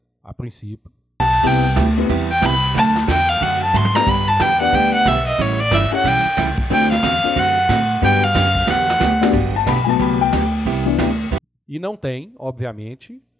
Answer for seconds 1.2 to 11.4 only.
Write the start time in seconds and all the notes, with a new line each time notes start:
Already playing: B1 A5
1.31 ride
1.43 C2 C3 G3 B3 C4 E4 G4 B4 G5, kick, ride
1.76 D2 C3 G3 B3 E4 G4, kick, snare, hi-hat pedal, ride
1.96 B3 C4 E4 G4 B4, ride
2.09 E2 C3 G3 B3 E4 G4, kick, ride
2.31 G5
2.41 C2 C3 G3 B3 E4 G4 B5, kick, snare, hi-hat pedal, ride
2.63 ride
2.74 D2 D3 F#3 A3 D4 F#4 A5, kick, ride
2.96 snare
3.07 E2 D3 F#3 A3 D4 F#4 G5, kick, snare, hi-hat pedal, ride
3.29 F5, ride
3.41 F#2 D3 F#3 A3 D4 F#4 F#5, kick, ride
3.63 A5
3.73 G#2 D3 F#3 A3 D4 F#4 C6, hi-hat pedal
3.85 high tom
3.93 B3 D4 G4 B4 D5 A#5, snare
4.07 G2 D3 G3 B3 D4 G4 B5, kick, crash
4.28 A5
4.39 E2 D3 G3 B3 D4 G4 G5, kick, snare, hi-hat pedal, ride
4.60 B3 D4 G4 B4 D5 F#5
4.73 D2 D3 G3 B3 D4 G4 G5, kick, ride
4.94 F#5
5.05 B1 D3 G3 B3 D4 G4 E5, kick, snare, hi-hat pedal, ride
5.26 D#5, ride
5.38 A1 E3 G3 C#4 E4 A4 C#5, kick, ride
5.60 D5
5.71 G1 E3 G3 C#4 E4 A4 E5, kick, snare, hi-hat pedal, ride
5.91 C#4 E4 G4 A4 C#5 F#5, muted upright bass stroke
6.04 B1 E3 G3 C#4 E4 A4 G5, kick, ride
6.25 muted upright bass stroke
6.37 C#2 E3 G3 C#4 E4 A4, kick, snare, hi-hat pedal, ride
6.58 muted upright bass stroke, kick, ride
6.70 D2 D3 A3 C4 D4 F#4 A4 C5 G5, kick, ride
6.81 snare
6.92 F5, snare
7.03 E2 D3 A3 C4 F#4 A4, kick, snare, hi-hat pedal, ride
7.23 C4 D4 F#4 A4 C5, muted upright bass stroke, ride
7.36 F#2 D3 A3 C4 F#4 A4 F#5, kick, ride
7.69 A2 D3 A3 C4 F#4 A4, kick, snare, hi-hat pedal, ride
8.01 G2 D3 F#3 B3 D4 F#4 G4 B4 G5, kick, ride
8.24 F5
8.35 F#2 D3 F#3 B3 D4 G4, kick, snare, hi-hat pedal, ride
8.55 kick, ride
8.67 E2 D3 F#3 B3 D4 G4 F#5, snare
8.90 snare
9.00 D2 D3 F#3 B3 D4 G4, snare, hi-hat pedal
9.20 B3 D4 F#4 G4 D5, snare
9.33 G1 D3 F#3 B3 D4 G4, kick, crash
9.56 A5
9.66 B1 D3 F#3 B3 D4 G4 B5, kick, snare, hi-hat pedal, ride
9.84 F#3 A3 B3 G#5, ride
9.89 A5
9.99 C2 D3 F#3 B3 D4 G4 B5, kick, ride
10.21 G5
10.32 D2 D3 F#3 B3 D4 G4, kick, snare, hi-hat pedal, ride
10.53 ride
10.65 C2 C3 G3 B3 E4 G4, kick, ride
10.85 E3 B3 D4
10.98 D2 C3 G3 B3 E4 G4, kick, snare, hi-hat pedal, ride
11.31 E2 C3 G3 B3 E4 G4, kick, ride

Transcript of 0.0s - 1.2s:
a princípio,